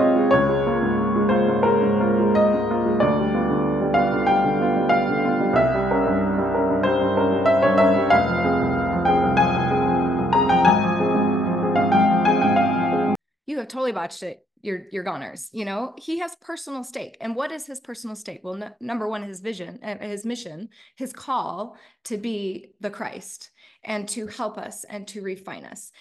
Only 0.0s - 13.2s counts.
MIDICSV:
0, 0, Header, 1, 2, 480
1, 0, Start_track
1, 0, Tempo, 671892
1, 219, Time_signature, 4, 2, 24, 8
1, 2139, Tempo, 638298
1, 8859, Tempo, 657174
1, 9753, End_track
2, 0, Start_track
2, 0, Title_t, "Upright piano"
2, 0, Program_c, 0, 0
2, 0, Control_c, 0, 64, 127
2, 0, Note_on_c, 0, 48, 43
2, 0, Note_on_c, 0, 56, 43
2, 0, Note_on_c, 0, 60, 44
2, 0, Note_on_c, 0, 65, 48
2, 0, Note_on_c, 0, 73, 72
2, 0, Note_on_c, 0, 75, 80
2, 0, Note_on_c, 0, 77, 79
2, 0, Note_on_c, 0, 79, 93
2, 97, Note_off_c, 0, 60, 0
2, 99, Note_off_c, 0, 65, 0
2, 113, Note_off_c, 0, 56, 0
2, 113, Note_on_c, 0, 56, 46
2, 220, Note_off_c, 0, 73, 0
2, 220, Note_on_c, 0, 73, 90
2, 222, Note_off_c, 0, 75, 0
2, 226, Note_off_c, 0, 56, 0
2, 230, Control_c, 0, 64, 0
2, 234, Note_off_c, 0, 77, 0
2, 234, Note_off_c, 0, 79, 0
2, 236, Note_off_c, 0, 48, 0
2, 238, Note_on_c, 0, 37, 61
2, 330, Control_c, 0, 64, 127
2, 351, Note_on_c, 0, 56, 42
2, 475, Note_on_c, 0, 58, 43
2, 480, Note_on_c, 0, 65, 47
2, 536, Note_off_c, 0, 56, 0
2, 575, Note_off_c, 0, 58, 0
2, 577, Note_off_c, 0, 65, 0
2, 590, Note_on_c, 0, 44, 44
2, 827, Note_on_c, 0, 56, 46
2, 921, Note_on_c, 0, 72, 78
2, 931, Note_off_c, 0, 73, 0
2, 932, Note_on_c, 0, 58, 44
2, 939, Note_on_c, 0, 65, 46
2, 961, Note_off_c, 0, 44, 0
2, 1009, Note_off_c, 0, 56, 0
2, 1038, Note_off_c, 0, 58, 0
2, 1042, Note_off_c, 0, 65, 0
2, 1059, Note_on_c, 0, 44, 42
2, 1151, Note_off_c, 0, 37, 0
2, 1164, Note_on_c, 0, 70, 77
2, 1165, Note_off_c, 0, 72, 0
2, 1181, Note_on_c, 0, 56, 44
2, 1248, Note_off_c, 0, 44, 0
2, 1300, Note_on_c, 0, 44, 39
2, 1375, Note_off_c, 0, 56, 0
2, 1431, Note_on_c, 0, 58, 45
2, 1433, Note_on_c, 0, 65, 48
2, 1501, Note_off_c, 0, 44, 0
2, 1542, Note_off_c, 0, 58, 0
2, 1543, Note_off_c, 0, 65, 0
2, 1570, Note_on_c, 0, 56, 45
2, 1670, Note_off_c, 0, 70, 0
2, 1680, Note_on_c, 0, 75, 93
2, 1816, Note_on_c, 0, 44, 40
2, 1932, Note_on_c, 0, 58, 41
2, 1934, Note_on_c, 0, 65, 48
2, 1945, Note_off_c, 0, 56, 0
2, 1991, Note_off_c, 0, 44, 0
2, 2027, Note_off_c, 0, 58, 0
2, 2028, Note_off_c, 0, 65, 0
2, 2042, Note_on_c, 0, 56, 42
2, 2144, Note_off_c, 0, 75, 0
2, 2145, Note_on_c, 0, 74, 78
2, 2149, Note_off_c, 0, 56, 0
2, 2154, Control_c, 0, 64, 0
2, 2160, Note_on_c, 0, 38, 62
2, 2285, Note_on_c, 0, 55, 42
2, 2294, Control_c, 0, 64, 127
2, 2400, Note_on_c, 0, 59, 43
2, 2404, Note_on_c, 0, 65, 46
2, 2463, Note_off_c, 0, 55, 0
2, 2498, Note_off_c, 0, 59, 0
2, 2500, Note_off_c, 0, 65, 0
2, 2516, Note_on_c, 0, 50, 45
2, 2752, Note_on_c, 0, 55, 46
2, 2851, Note_on_c, 0, 77, 82
2, 2859, Note_off_c, 0, 74, 0
2, 2869, Note_on_c, 0, 59, 43
2, 2871, Note_on_c, 0, 65, 46
2, 2890, Note_off_c, 0, 50, 0
2, 2936, Note_off_c, 0, 55, 0
2, 2971, Note_off_c, 0, 59, 0
2, 2972, Note_off_c, 0, 65, 0
2, 2991, Note_on_c, 0, 50, 43
2, 3077, Note_off_c, 0, 38, 0
2, 3092, Note_off_c, 0, 77, 0
2, 3095, Note_on_c, 0, 79, 83
2, 3110, Note_on_c, 0, 55, 43
2, 3175, Note_off_c, 0, 50, 0
2, 3229, Note_on_c, 0, 50, 44
2, 3295, Note_off_c, 0, 55, 0
2, 3354, Note_on_c, 0, 59, 45
2, 3359, Note_on_c, 0, 65, 48
2, 3416, Note_off_c, 0, 50, 0
2, 3456, Note_off_c, 0, 59, 0
2, 3459, Note_off_c, 0, 65, 0
2, 3473, Note_on_c, 0, 55, 43
2, 3568, Note_on_c, 0, 77, 90
2, 3580, Note_off_c, 0, 79, 0
2, 3715, Note_on_c, 0, 50, 48
2, 3834, Note_on_c, 0, 59, 44
2, 3836, Note_on_c, 0, 65, 49
2, 3856, Note_off_c, 0, 55, 0
2, 3904, Note_off_c, 0, 50, 0
2, 3939, Note_off_c, 0, 59, 0
2, 3940, Note_off_c, 0, 65, 0
2, 3950, Note_on_c, 0, 55, 45
2, 4049, Note_on_c, 0, 36, 63
2, 4061, Note_off_c, 0, 77, 0
2, 4067, Note_on_c, 0, 76, 90
2, 4069, Note_off_c, 0, 55, 0
2, 4080, Control_c, 0, 64, 0
2, 4201, Control_c, 0, 64, 127
2, 4207, Note_on_c, 0, 55, 46
2, 4332, Note_on_c, 0, 61, 47
2, 4332, Note_on_c, 0, 70, 51
2, 4390, Note_off_c, 0, 55, 0
2, 4430, Note_off_c, 0, 61, 0
2, 4430, Note_off_c, 0, 70, 0
2, 4450, Note_on_c, 0, 43, 44
2, 4685, Note_on_c, 0, 55, 49
2, 4803, Note_on_c, 0, 61, 42
2, 4809, Note_on_c, 0, 70, 51
2, 4828, Note_off_c, 0, 43, 0
2, 4872, Note_off_c, 0, 55, 0
2, 4907, Note_off_c, 0, 61, 0
2, 4910, Note_off_c, 0, 70, 0
2, 4924, Note_on_c, 0, 43, 44
2, 4995, Note_off_c, 0, 36, 0
2, 5027, Note_on_c, 0, 72, 87
2, 5034, Note_off_c, 0, 76, 0
2, 5044, Note_on_c, 0, 55, 50
2, 5110, Note_off_c, 0, 43, 0
2, 5163, Note_on_c, 0, 43, 45
2, 5230, Note_off_c, 0, 55, 0
2, 5276, Note_on_c, 0, 61, 47
2, 5281, Note_on_c, 0, 70, 55
2, 5349, Note_off_c, 0, 43, 0
2, 5382, Note_off_c, 0, 61, 0
2, 5385, Note_off_c, 0, 70, 0
2, 5394, Note_on_c, 0, 55, 47
2, 5494, Note_on_c, 0, 76, 97
2, 5508, Note_off_c, 0, 72, 0
2, 5621, Note_on_c, 0, 73, 81
2, 5623, Note_off_c, 0, 76, 0
2, 5637, Note_on_c, 0, 43, 47
2, 5735, Note_on_c, 0, 76, 94
2, 5747, Note_off_c, 0, 73, 0
2, 5748, Note_on_c, 0, 61, 48
2, 5752, Note_on_c, 0, 70, 55
2, 5777, Note_off_c, 0, 55, 0
2, 5827, Note_off_c, 0, 43, 0
2, 5858, Note_off_c, 0, 61, 0
2, 5860, Note_off_c, 0, 70, 0
2, 5868, Note_on_c, 0, 55, 50
2, 5982, Note_on_c, 0, 77, 99
2, 5984, Note_off_c, 0, 76, 0
2, 5991, Note_off_c, 0, 55, 0
2, 5997, Note_on_c, 0, 29, 64
2, 6006, Control_c, 0, 64, 0
2, 6119, Control_c, 0, 64, 127
2, 6120, Note_on_c, 0, 53, 49
2, 6237, Note_on_c, 0, 60, 45
2, 6238, Note_on_c, 0, 68, 48
2, 6308, Note_off_c, 0, 53, 0
2, 6343, Note_off_c, 0, 60, 0
2, 6343, Note_off_c, 0, 68, 0
2, 6360, Note_on_c, 0, 36, 44
2, 6600, Note_on_c, 0, 53, 56
2, 6695, Note_on_c, 0, 79, 84
2, 6701, Note_off_c, 0, 77, 0
2, 6714, Note_on_c, 0, 60, 47
2, 6719, Note_on_c, 0, 68, 49
2, 6734, Note_off_c, 0, 36, 0
2, 6783, Note_off_c, 0, 53, 0
2, 6816, Note_off_c, 0, 60, 0
2, 6819, Note_off_c, 0, 68, 0
2, 6831, Note_on_c, 0, 36, 50
2, 6916, Note_off_c, 0, 29, 0
2, 6933, Note_on_c, 0, 80, 97
2, 6937, Note_off_c, 0, 79, 0
2, 6947, Note_on_c, 0, 53, 52
2, 7017, Note_off_c, 0, 36, 0
2, 7068, Note_on_c, 0, 36, 50
2, 7135, Note_off_c, 0, 53, 0
2, 7184, Note_on_c, 0, 60, 49
2, 7188, Note_on_c, 0, 68, 50
2, 7257, Note_off_c, 0, 36, 0
2, 7291, Note_off_c, 0, 60, 0
2, 7293, Note_off_c, 0, 68, 0
2, 7307, Note_on_c, 0, 53, 46
2, 7549, Note_on_c, 0, 36, 43
2, 7653, Note_on_c, 0, 82, 89
2, 7656, Note_off_c, 0, 80, 0
2, 7668, Note_on_c, 0, 68, 53
2, 7669, Note_on_c, 0, 60, 42
2, 7688, Note_off_c, 0, 53, 0
2, 7737, Note_off_c, 0, 36, 0
2, 7773, Note_off_c, 0, 60, 0
2, 7773, Note_off_c, 0, 68, 0
2, 7777, Note_off_c, 0, 82, 0
2, 7778, Note_on_c, 0, 79, 96
2, 7789, Note_on_c, 0, 53, 49
2, 7894, Note_on_c, 0, 80, 97
2, 7900, Note_off_c, 0, 79, 0
2, 7906, Note_off_c, 0, 53, 0
2, 7909, Note_on_c, 0, 32, 63
2, 7915, Control_c, 0, 64, 0
2, 8034, Control_c, 0, 64, 127
2, 8037, Note_on_c, 0, 53, 50
2, 8156, Note_on_c, 0, 60, 44
2, 8160, Note_on_c, 0, 68, 48
2, 8220, Note_off_c, 0, 53, 0
2, 8256, Note_off_c, 0, 60, 0
2, 8258, Note_off_c, 0, 68, 0
2, 8267, Note_on_c, 0, 44, 47
2, 8510, Note_on_c, 0, 53, 53
2, 8631, Note_on_c, 0, 68, 47
2, 8633, Note_on_c, 0, 60, 46
2, 8644, Note_off_c, 0, 44, 0
2, 8695, Note_off_c, 0, 53, 0
2, 8728, Note_on_c, 0, 77, 76
2, 8733, Note_off_c, 0, 68, 0
2, 8733, Note_off_c, 0, 80, 0
2, 8734, Note_off_c, 0, 60, 0
2, 8742, Note_on_c, 0, 44, 41
2, 8833, Note_off_c, 0, 32, 0
2, 8849, Note_on_c, 0, 79, 86
2, 8853, Note_off_c, 0, 77, 0
2, 8866, Note_on_c, 0, 32, 49
2, 8930, Note_off_c, 0, 44, 0
2, 8986, Note_on_c, 0, 53, 44
2, 9088, Note_off_c, 0, 79, 0
2, 9094, Note_on_c, 0, 80, 88
2, 9109, Note_on_c, 0, 60, 45
2, 9111, Note_on_c, 0, 68, 48
2, 9169, Note_off_c, 0, 53, 0
2, 9209, Note_off_c, 0, 60, 0
2, 9210, Note_off_c, 0, 68, 0
2, 9212, Note_off_c, 0, 80, 0
2, 9213, Note_on_c, 0, 79, 75
2, 9223, Note_on_c, 0, 44, 44
2, 9321, Note_on_c, 0, 77, 74
2, 9332, Note_off_c, 0, 79, 0
2, 9462, Note_on_c, 0, 53, 38
2, 9569, Note_off_c, 0, 77, 0
2, 9580, Note_on_c, 0, 60, 40
2, 9588, Note_on_c, 0, 68, 47
2, 9605, Note_off_c, 0, 44, 0
2, 9653, Note_off_c, 0, 53, 0
2, 9687, Note_off_c, 0, 60, 0
2, 9691, Note_off_c, 0, 68, 0
2, 9695, Note_on_c, 0, 44, 41
2, 9753, Note_off_c, 0, 32, 0
2, 9753, Note_off_c, 0, 44, 0
2, 9753, End_track
0, 0, End_of_file